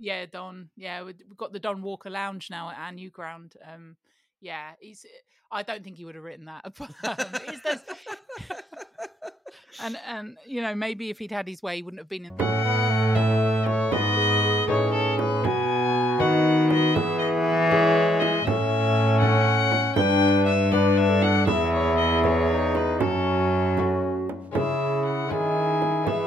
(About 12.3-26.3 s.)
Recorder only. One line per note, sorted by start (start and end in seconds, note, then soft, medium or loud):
12.39 13.93 A4 medium
13.92 14.18 B4 medium
14.17 14.42 G#4 medium
14.43 15.47 G#4 medium
15.45 16.95 F#4 medium
16.95 17.69 G#4 medium
17.72 18.45 G#4 medium
18.47 19.70 A4 medium
19.97 20.71 B4 medium
20.73 21.11 B4 medium
21.09 21.47 A4 medium
21.45 23.01 G#4 medium
22.99 24.28 F#4 medium
24.55 25.27 G#4 medium
25.31 26.05 G#4 medium
26.06 26.27 G#4 soft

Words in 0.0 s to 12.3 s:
Yeah, Don. Yeah, we- we've got the Don Walker Lounge now at our new ground. Um, yeah, he's. I don't think he would have written that. But, um, and and you know maybe if he'd had his way, he wouldn't have been in